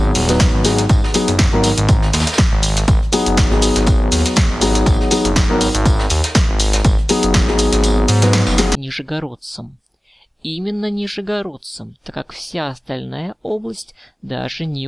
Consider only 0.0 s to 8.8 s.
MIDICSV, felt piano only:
0, 0, Header, 1, 2, 480
1, 0, Start_track
1, 0, Key_signature, 5, "minor"
1, 0, Tempo, 495868
1, 866, Time_signature, 4, 2, 24, 8
1, 8472, End_track
2, 0, Start_track
2, 0, Title_t, "Felt piano"
2, 0, Program_c, 0, 0
2, 0, Note_on_c, 0, 54, 88
2, 0, Note_on_c, 0, 59, 81
2, 0, Note_on_c, 0, 63, 81
2, 0, Note_on_c, 0, 68, 99
2, 248, Note_off_c, 0, 54, 0
2, 251, Note_off_c, 0, 59, 0
2, 254, Note_off_c, 0, 63, 0
2, 257, Note_off_c, 0, 68, 0
2, 275, Note_on_c, 0, 54, 78
2, 278, Note_on_c, 0, 59, 68
2, 281, Note_on_c, 0, 63, 68
2, 283, Note_on_c, 0, 71, 82
2, 599, Note_off_c, 0, 54, 0
2, 600, Note_off_c, 0, 59, 0
2, 602, Note_off_c, 0, 63, 0
2, 603, Note_off_c, 0, 71, 0
2, 622, Note_on_c, 0, 54, 81
2, 625, Note_on_c, 0, 59, 69
2, 627, Note_on_c, 0, 63, 75
2, 630, Note_on_c, 0, 68, 91
2, 778, Note_off_c, 0, 54, 0
2, 779, Note_off_c, 0, 59, 0
2, 780, Note_off_c, 0, 63, 0
2, 781, Note_off_c, 0, 68, 0
2, 1102, Note_on_c, 0, 54, 80
2, 1105, Note_on_c, 0, 59, 75
2, 1107, Note_on_c, 0, 63, 74
2, 1110, Note_on_c, 0, 68, 92
2, 1258, Note_off_c, 0, 54, 0
2, 1259, Note_off_c, 0, 59, 0
2, 1260, Note_off_c, 0, 63, 0
2, 1262, Note_off_c, 0, 68, 0
2, 1475, Note_on_c, 0, 54, 85
2, 1478, Note_on_c, 0, 59, 79
2, 1481, Note_on_c, 0, 63, 78
2, 1483, Note_on_c, 0, 70, 99
2, 1610, Note_off_c, 0, 54, 0
2, 1611, Note_off_c, 0, 59, 0
2, 1612, Note_off_c, 0, 63, 0
2, 1614, Note_off_c, 0, 70, 0
2, 3023, Note_on_c, 0, 54, 90
2, 3025, Note_on_c, 0, 59, 80
2, 3028, Note_on_c, 0, 63, 82
2, 3031, Note_on_c, 0, 68, 97
2, 3366, Note_off_c, 0, 54, 0
2, 3367, Note_off_c, 0, 59, 0
2, 3368, Note_off_c, 0, 63, 0
2, 3370, Note_off_c, 0, 68, 0
2, 3392, Note_on_c, 0, 54, 89
2, 3397, Note_on_c, 0, 59, 86
2, 3403, Note_on_c, 0, 63, 82
2, 3409, Note_on_c, 0, 68, 101
2, 4437, Note_off_c, 0, 54, 0
2, 4440, Note_off_c, 0, 59, 0
2, 4443, Note_off_c, 0, 63, 0
2, 4445, Note_off_c, 0, 68, 0
2, 4463, Note_on_c, 0, 54, 91
2, 4465, Note_on_c, 0, 59, 78
2, 4468, Note_on_c, 0, 63, 84
2, 4471, Note_on_c, 0, 68, 94
2, 4919, Note_off_c, 0, 54, 0
2, 4920, Note_off_c, 0, 59, 0
2, 4922, Note_off_c, 0, 63, 0
2, 4923, Note_off_c, 0, 68, 0
2, 4942, Note_on_c, 0, 54, 82
2, 4945, Note_on_c, 0, 59, 74
2, 4948, Note_on_c, 0, 63, 75
2, 4950, Note_on_c, 0, 68, 87
2, 5098, Note_off_c, 0, 54, 0
2, 5099, Note_off_c, 0, 59, 0
2, 5100, Note_off_c, 0, 63, 0
2, 5102, Note_off_c, 0, 68, 0
2, 5316, Note_on_c, 0, 54, 89
2, 5319, Note_on_c, 0, 59, 83
2, 5322, Note_on_c, 0, 63, 77
2, 5324, Note_on_c, 0, 70, 97
2, 5450, Note_off_c, 0, 54, 0
2, 5451, Note_off_c, 0, 59, 0
2, 5453, Note_off_c, 0, 63, 0
2, 5454, Note_off_c, 0, 70, 0
2, 6864, Note_on_c, 0, 54, 85
2, 6866, Note_on_c, 0, 59, 82
2, 6869, Note_on_c, 0, 63, 81
2, 6871, Note_on_c, 0, 68, 97
2, 7206, Note_off_c, 0, 54, 0
2, 7207, Note_off_c, 0, 59, 0
2, 7209, Note_off_c, 0, 63, 0
2, 7210, Note_off_c, 0, 68, 0
2, 7232, Note_on_c, 0, 54, 91
2, 7238, Note_on_c, 0, 59, 78
2, 7243, Note_on_c, 0, 63, 81
2, 7248, Note_on_c, 0, 68, 103
2, 7929, Note_off_c, 0, 54, 0
2, 7932, Note_off_c, 0, 59, 0
2, 7934, Note_off_c, 0, 63, 0
2, 7937, Note_off_c, 0, 68, 0
2, 7956, Note_on_c, 0, 54, 76
2, 7958, Note_on_c, 0, 59, 69
2, 7961, Note_on_c, 0, 63, 67
2, 7964, Note_on_c, 0, 71, 85
2, 8279, Note_off_c, 0, 54, 0
2, 8280, Note_off_c, 0, 59, 0
2, 8282, Note_off_c, 0, 63, 0
2, 8283, Note_off_c, 0, 71, 0
2, 8303, Note_on_c, 0, 54, 83
2, 8306, Note_on_c, 0, 59, 73
2, 8309, Note_on_c, 0, 63, 73
2, 8311, Note_on_c, 0, 68, 91
2, 8458, Note_off_c, 0, 54, 0
2, 8459, Note_off_c, 0, 59, 0
2, 8461, Note_off_c, 0, 63, 0
2, 8462, Note_off_c, 0, 68, 0
2, 8472, End_track
0, 0, End_of_file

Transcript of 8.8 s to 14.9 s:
нижегородцам. Именно нижегородцам, так как вся остальная область даже не